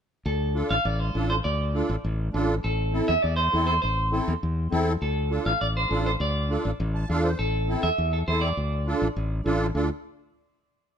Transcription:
0.26 0.61 D2 medium
0.26 0.72 A4 medium
0.55 0.76 D4 medium
0.55 0.76 F4 medium
0.55 0.76 A4 medium
0.70 0.76 A1 medium
0.70 0.85 F5 loud
0.85 1.09 A1 medium
0.85 1.00 D5 loud
1.00 1.29 C5 medium
1.15 1.39 A1 medium
1.15 1.36 D4 medium
1.15 1.36 F4 medium
1.15 1.36 A4 medium
1.30 1.35 C5 medium
1.44 1.81 D2 medium
1.44 1.89 D5 medium
1.74 1.95 D4 medium
1.74 1.95 F4 medium
1.74 1.96 A4 medium
1.89 1.95 A1 loud
2.04 2.28 A1 medium
2.33 2.58 A1 medium
2.33 2.55 D4 medium
2.33 2.55 F4 medium
2.33 2.55 A4 medium
2.64 3.00 A1 medium
2.64 3.06 A4 medium
2.93 3.14 C4 medium
2.93 3.14 E4 medium
2.93 3.14 A4 medium
3.08 3.15 E2 medium
3.08 3.22 E5 loud
3.22 3.48 E2 medium
3.22 3.36 D5 medium
3.36 3.66 C5 medium
3.53 3.77 E2 medium
3.53 3.74 C4 medium
3.53 3.74 E4 medium
3.53 3.74 A4 medium
3.67 3.81 C5 medium
3.82 4.19 A1 medium
3.82 4.24 C5 medium
4.12 4.33 C4 medium
4.12 4.33 E4 medium
4.12 4.34 A4 medium
4.28 4.34 E2 medium
4.43 4.67 E2 medium
4.71 4.96 E2 loud
4.71 4.93 C4 medium
4.71 4.93 E4 medium
4.71 4.93 A4 loud
5.02 5.37 D2 medium
5.02 5.44 A4 medium
5.30 5.52 D4 medium
5.30 5.52 F4 medium
5.30 5.52 A4 medium
5.46 5.52 A1 loud
5.46 5.60 F5 loud
5.61 5.85 A1 medium
5.61 5.66 D5 medium
5.77 6.04 C5 medium
5.90 6.15 A1 medium
5.90 6.11 D4 medium
5.90 6.12 F4 medium
5.90 6.12 A4 medium
6.06 6.11 C5 medium
6.20 6.56 D2 medium
6.20 6.62 D5 medium
6.50 6.71 D4 medium
6.50 6.71 F4 medium
6.50 6.71 A4 medium
6.65 6.71 A1 medium
6.80 7.03 A1 loud
6.95 7.08 A5 medium
7.09 7.33 E2 loud
7.09 7.30 D4 medium
7.09 7.30 F4 medium
7.09 7.30 A4 medium
7.09 7.23 F5 medium
7.24 7.38 C5 medium
7.39 7.74 A1 medium
7.39 7.80 A4 medium
7.68 7.89 C4 medium
7.68 7.90 E4 medium
7.68 7.90 A4 medium
7.83 7.89 E2 loud
7.83 8.11 E5 loud
7.98 8.22 E2 loud
8.13 8.18 A4 medium
8.28 8.51 E2 medium
8.28 8.48 C4 medium
8.28 8.49 E4 medium
8.28 8.49 A4 medium
8.28 8.41 C5 medium
8.41 9.41 D5 medium
8.57 8.93 D2 medium
8.87 9.07 D4 medium
8.87 9.08 F4 medium
8.87 9.08 A4 medium
9.02 9.08 A1 loud
9.16 9.40 A1 medium
9.46 9.69 A1 medium
9.46 9.66 D4 medium
9.46 9.67 F4 medium
9.46 9.67 A4 medium
9.75 9.89 D2 medium
9.75 9.89 D4 medium
9.75 9.89 F4 medium
9.75 9.89 A4 medium

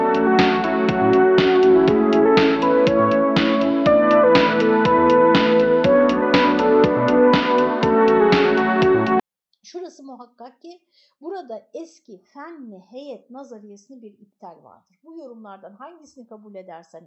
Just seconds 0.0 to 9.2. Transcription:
0.00 1.61 F#3 medium
0.00 1.60 A3 medium
0.00 3.82 A3 medium
0.00 1.60 C#4 medium
0.00 1.60 F#4 medium
0.00 1.61 F#4 medium
0.00 0.24 A4 loud
0.14 0.24 A1 loud
0.14 closed hi-hat medium
0.27 0.61 F#4 medium
0.39 kick loud
0.39 snare loud
0.39 closed hi-hat medium
0.51 0.61 A1 loud
0.64 0.74 A1 loud
0.64 0.75 E4 medium
0.64 closed hi-hat medium
0.88 0.99 A1 loud
0.88 1.90 F#4 loud
0.88 kick loud
0.88 closed hi-hat medium
1.01 1.11 A2 loud
1.13 1.23 A1 medium
1.13 closed hi-hat medium
1.38 1.48 A1 loud
1.38 kick loud
1.38 snare medium
1.38 closed hi-hat medium
1.63 1.93 A1 loud
1.63 3.82 A3 medium
1.63 3.82 C#4 medium
1.63 3.84 C#4 medium
1.63 3.82 E4 medium
1.63 5.80 E4 medium
1.63 closed hi-hat medium
1.88 2.25 G#4 loud
1.88 kick loud
1.88 closed hi-hat medium
2.13 2.23 A1 loud
2.13 closed hi-hat medium
2.25 2.60 A4 loud
2.37 kick loud
2.37 snare loud
2.37 closed hi-hat medium
2.50 2.60 A1 medium
2.62 2.72 A1 loud
2.62 2.89 B4 loud
2.62 closed hi-hat medium
2.87 2.97 A1 loud
2.87 3.61 C#5 loud
2.87 kick loud
2.87 closed hi-hat medium
2.99 3.09 A2 medium
3.12 3.22 A1 medium
3.12 closed hi-hat medium
3.36 3.47 A1 loud
3.36 kick loud
3.36 snare loud
3.36 closed hi-hat medium
3.61 3.71 F#1 medium
3.61 closed hi-hat medium
3.86 3.96 E1 loud
3.86 5.82 E3 medium
3.86 5.80 A3 medium
3.86 5.80 B3 medium
3.86 5.80 E4 medium
3.86 5.82 A4 medium
3.86 5.82 B4 medium
3.86 4.25 D5 loud
3.86 kick loud
3.86 closed hi-hat medium
4.11 4.21 E1 loud
4.11 closed hi-hat medium
4.24 4.62 B4 loud
4.36 kick loud
4.36 snare loud
4.36 closed hi-hat medium
4.48 4.58 E1 loud
4.60 4.71 E1 medium
4.60 4.85 A4 medium
4.60 closed hi-hat medium
4.85 4.95 E1 loud
4.85 5.86 B4 loud
4.85 kick loud
4.85 closed hi-hat medium
4.98 5.08 E2 loud
5.10 5.20 E1 loud
5.10 closed hi-hat medium
5.35 5.45 E1 loud
5.35 kick loud
5.35 snare loud
5.35 closed hi-hat medium
5.60 5.70 A1 medium
5.60 closed hi-hat medium
5.84 5.94 B1 loud
5.84 9.20 A3 medium
5.84 7.81 B3 medium
5.84 7.79 B3 medium
5.84 7.81 D4 medium
5.84 7.79 D4 medium
5.84 7.79 F#4 medium
5.84 6.21 C#5 loud
5.84 kick loud
5.84 closed hi-hat medium
6.09 6.19 B1 loud
6.09 closed hi-hat medium
6.22 6.61 B4 loud
6.34 kick loud
6.34 snare loud
6.34 closed hi-hat medium
6.46 6.57 B1 loud
6.59 6.69 B1 medium
6.59 6.85 A4 medium
6.59 closed hi-hat medium
6.84 6.94 B1 loud
6.84 7.82 B4 loud
6.84 kick loud
6.84 closed hi-hat medium
6.96 7.06 B2 medium
7.08 7.19 B1 medium
7.08 closed hi-hat medium
7.33 7.43 B1 medium
7.33 kick loud
7.33 snare loud
7.33 closed hi-hat medium
7.58 7.68 G#1 medium
7.58 closed hi-hat medium
7.83 7.93 A1 loud
7.83 9.20 F#3 medium
7.83 9.20 A3 medium
7.83 9.20 C#4 medium
7.83 9.20 F#4 medium
7.83 8.22 A4 loud
7.83 kick loud
7.83 closed hi-hat medium
8.08 8.18 A1 medium
8.08 closed hi-hat medium
8.20 8.59 G#4 medium
8.32 kick loud
8.32 snare loud
8.32 closed hi-hat medium
8.45 8.55 A1 loud
8.57 8.67 A1 loud
8.57 9.06 F#4 medium
8.57 closed hi-hat medium
8.82 8.92 A1 loud
8.82 kick loud
8.82 closed hi-hat medium
8.94 9.04 A2 loud
9.07 9.17 A1 medium
9.07 9.20 F#4 medium
9.07 closed hi-hat medium

